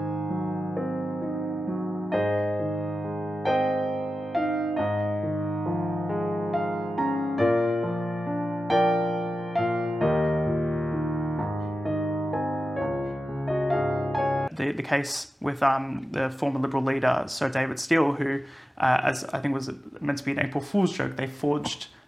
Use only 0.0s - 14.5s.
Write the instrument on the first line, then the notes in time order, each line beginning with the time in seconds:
grand piano
Already playing: G#2 D#3 C5 G#5
0.30 F#3
0.77 C4
1.22 D#4
1.67 F#3
2.12 G#2 G#4 C5 D#5
2.59 D#3
3.04 G#3
3.45 C4 C5 D#5 G5
4.35 D#4 F5
4.76 G#2 D#5
5.23 D#3
5.66 F3
6.09 G#3
6.54 F5
6.98 C#4 A#5
7.38 A#2 F4 A#4 D5
7.83 F3
8.26 D4
8.70 F3 A#4 D5 G5
9.55 A#2 F5
10.01 D#2 G4 A#4 D#5
10.45 A#2
10.92 D#3
11.38 G#2
11.85 D#3 D#5
12.33 C4 G#5
12.76 F4 C#5
12.81 C#2
13.28 C#3
13.48 F#4 D#5
13.70 G#4 F5
13.75 G#2
14.15 C#5 G#5
14.20 C#3